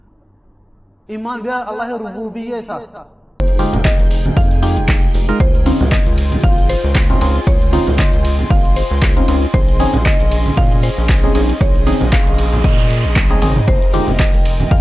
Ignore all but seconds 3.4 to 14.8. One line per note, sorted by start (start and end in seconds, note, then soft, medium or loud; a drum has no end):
3.40 3.66 F1 loud
3.40 7.07 D#4 medium
3.40 13.69 G#4 medium
3.40 3.81 C5 medium
3.40 13.69 G5 medium
3.48 closed hi-hat medium
3.59 3.78 G#3 loud
3.59 3.78 D#4 medium
3.59 3.78 F4 medium
3.59 3.78 G4 loud
3.59 open hi-hat loud
3.59 high conga medium
3.73 3.90 F1 medium
3.73 closed hi-hat soft
3.73 low conga loud
3.85 4.38 D#5 loud
3.85 kick loud
3.85 clap loud
3.85 closed hi-hat medium
3.85 high conga medium
3.99 4.30 F1 medium
3.99 closed hi-hat medium
4.11 open hi-hat loud
4.25 closed hi-hat soft
4.25 muted conga soft
4.25 high conga medium
4.25 low conga medium
4.37 4.79 F2 medium
4.37 4.48 F5 loud
4.37 kick loud
4.37 open hi-hat medium
4.51 closed hi-hat soft
4.62 5.25 G#3 medium
4.62 5.25 D#4 medium
4.62 5.25 F4 medium
4.62 5.25 G4 medium
4.62 5.11 G5 loud
4.62 open hi-hat loud
4.77 5.08 F1 medium
4.77 closed hi-hat soft
4.88 kick loud
4.88 clap loud
4.88 closed hi-hat medium
5.03 closed hi-hat medium
5.14 5.32 F1 medium
5.14 open hi-hat loud
5.29 5.39 G#3 loud
5.29 5.39 D#4 medium
5.29 5.39 F4 medium
5.29 5.39 A#4 loud
5.29 closed hi-hat soft
5.40 5.73 C#2 loud
5.40 11.18 F4 medium
5.40 5.88 C5 medium
5.40 kick loud
5.40 closed hi-hat medium
5.53 14.80 D#5 medium
5.53 closed hi-hat medium
5.66 5.85 C4 loud
5.66 5.85 C#4 medium
5.66 5.85 D#4 medium
5.66 5.85 F4 loud
5.66 14.80 C6 medium
5.66 open hi-hat loud
5.66 ride medium
5.66 high conga medium
5.81 5.96 C#2 medium
5.81 closed hi-hat soft
5.81 low conga loud
5.92 6.40 D#5 loud
5.92 kick loud
5.92 clap loud
5.92 closed hi-hat medium
5.92 high conga medium
6.06 6.37 C#2 medium
6.06 closed hi-hat medium
6.18 open hi-hat loud
6.18 ride medium
6.31 closed hi-hat soft
6.31 muted conga soft
6.31 high conga medium
6.31 low conga medium
6.44 6.76 G#1 loud
6.44 6.70 F5 loud
6.44 kick loud
6.44 closed hi-hat medium
6.58 closed hi-hat soft
6.69 7.18 C5 medium
6.69 open hi-hat loud
6.69 ride medium
6.84 7.15 C#2 loud
6.95 kick loud
6.95 clap loud
6.95 closed hi-hat medium
7.10 7.19 C4 medium
7.10 7.19 C#4 medium
7.10 7.19 D#4 medium
7.10 7.19 F4 loud
7.10 closed hi-hat medium
7.10 low conga medium
7.21 7.39 C#2 medium
7.21 7.40 C4 medium
7.21 7.40 C#4 medium
7.21 7.40 D#4 medium
7.21 7.40 F4 medium
7.21 open hi-hat loud
7.21 ride medium
7.36 closed hi-hat soft
7.47 7.79 C#2 loud
7.47 8.00 C#5 loud
7.47 kick loud
7.47 closed hi-hat medium
7.62 closed hi-hat medium
7.73 7.92 C4 loud
7.73 7.92 C#4 medium
7.73 7.92 D#4 medium
7.73 7.92 F4 loud
7.73 open hi-hat loud
7.73 ride medium
7.73 high conga medium
7.87 8.03 C#2 medium
7.87 closed hi-hat soft
7.87 low conga medium
7.98 8.52 D#5 loud
7.98 kick loud
7.98 clap loud
7.98 closed hi-hat medium
7.98 high conga medium
8.13 8.44 C#2 medium
8.13 closed hi-hat medium
8.25 open hi-hat loud
8.25 ride medium
8.39 closed hi-hat soft
8.39 muted conga medium
8.39 high conga medium
8.39 low conga medium
8.50 8.83 G#1 loud
8.50 8.75 F5 loud
8.50 kick loud
8.50 open hi-hat medium
8.65 closed hi-hat medium
8.76 9.24 C5 medium
8.76 open hi-hat loud
8.76 ride medium
8.91 9.22 C#2 loud
9.02 kick loud
9.02 clap loud
9.02 closed hi-hat medium
9.17 9.26 C4 medium
9.17 9.26 C#4 medium
9.17 9.26 D#4 medium
9.17 9.26 F4 loud
9.17 closed hi-hat medium
9.28 9.46 C#2 medium
9.28 9.47 C4 medium
9.28 9.47 C#4 medium
9.28 9.47 D#4 medium
9.28 9.47 F4 medium
9.28 open hi-hat loud
9.28 ride medium
9.43 closed hi-hat soft
9.54 9.86 A#1 loud
9.54 13.68 C#4 loud
9.54 10.07 C5 medium
9.54 kick loud
9.54 closed hi-hat medium
9.68 closed hi-hat medium
9.78 9.98 C4 loud
9.78 9.98 C#4 medium
9.78 9.98 D#4 medium
9.78 13.68 G#4 loud
9.78 9.98 G#4 loud
9.78 open hi-hat loud
9.78 ride medium
9.78 high conga medium
9.93 10.10 A#1 medium
9.93 closed hi-hat soft
9.93 low conga medium
10.06 10.59 D#5 loud
10.06 kick loud
10.06 clap loud
10.06 closed hi-hat medium
10.06 high conga medium
10.20 10.51 A#1 medium
10.20 closed hi-hat medium
10.31 open hi-hat loud
10.31 ride medium
10.46 closed hi-hat soft
10.46 muted conga medium
10.46 high conga medium
10.46 low conga medium
10.57 10.90 A#2 loud
10.57 10.69 F5 loud
10.57 kick loud
10.57 closed hi-hat medium
10.72 closed hi-hat medium
10.83 11.31 C5 medium
10.83 open hi-hat loud
10.83 ride medium
10.98 11.29 A#1 loud
11.09 kick loud
11.09 clap loud
11.09 closed hi-hat medium
11.24 11.33 C4 medium
11.24 11.33 C#4 medium
11.24 11.33 D#4 medium
11.24 11.33 G#4 loud
11.24 closed hi-hat medium
11.24 low conga medium
11.35 11.53 A#1 medium
11.35 11.54 C4 medium
11.35 11.54 C#4 medium
11.35 11.54 D#4 medium
11.35 11.54 G#4 medium
11.35 open hi-hat loud
11.35 ride medium
11.50 closed hi-hat soft
11.61 11.93 A#1 loud
11.61 12.09 C#5 loud
11.61 kick loud
11.61 closed hi-hat medium
11.61 noise sweep medium
11.75 closed hi-hat medium
11.75 muted conga soft
11.87 12.05 C4 loud
11.87 12.05 C#4 medium
11.87 12.05 D#4 medium
11.87 12.05 G#4 loud
11.87 open hi-hat loud
11.87 ride medium
11.87 high conga medium
12.01 12.17 A#1 medium
12.01 closed hi-hat soft
12.01 low conga loud
12.13 12.66 F5 loud
12.13 kick loud
12.13 clap loud
12.13 closed hi-hat medium
12.13 high conga medium
12.27 12.66 A#1 medium
12.27 closed hi-hat medium
12.38 open hi-hat loud
12.38 ride medium
12.53 closed hi-hat soft
12.53 muted conga medium
12.53 high conga medium
12.53 low conga medium
12.64 13.06 A#2 medium
12.64 13.38 D#5 medium
12.64 kick loud
12.64 open hi-hat medium
12.79 closed hi-hat medium
12.90 open hi-hat loud
12.90 ride medium
13.05 13.36 A#1 medium
13.05 closed hi-hat soft
13.16 kick loud
13.16 clap loud
13.16 closed hi-hat medium
13.16 high tom medium
13.30 13.40 C4 medium
13.30 13.40 C#4 medium
13.30 13.40 D#4 medium
13.30 13.40 G#4 loud
13.30 closed hi-hat medium
13.30 high tom medium
13.42 13.60 G#1 medium
13.42 13.61 C4 medium
13.42 13.61 C#4 medium
13.42 13.61 D#4 medium
13.42 13.61 G#4 medium
13.42 open hi-hat loud
13.42 mid tom medium
13.42 ride medium
13.56 closed hi-hat soft
13.56 mid tom medium
13.68 14.00 F1 loud
13.68 14.80 A#4 medium
13.68 14.21 C5 medium
13.68 14.80 G5 medium
13.68 14.80 A#5 medium
13.68 kick loud
13.68 closed hi-hat medium
13.82 closed hi-hat medium
13.89 14.80 G#5 medium
13.93 14.12 G#3 loud
13.93 14.12 D#4 medium
13.93 14.12 F4 medium
13.93 14.12 G4 loud
13.93 open hi-hat loud
13.93 ride medium
13.93 high conga medium
14.07 14.24 F1 medium
14.07 closed hi-hat soft
14.07 low conga loud
14.19 14.68 D#5 loud
14.19 kick loud
14.19 clap loud
14.19 closed hi-hat medium
14.19 high conga medium
14.34 14.65 F1 medium
14.34 closed hi-hat medium
14.45 open hi-hat loud
14.45 ride medium
14.60 closed hi-hat soft
14.60 muted conga medium
14.60 high conga medium
14.60 low conga medium
14.71 14.80 F2 loud
14.71 14.80 F5 loud
14.71 kick loud
14.71 closed hi-hat medium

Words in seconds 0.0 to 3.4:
إيمان بها الله الربوبية ساس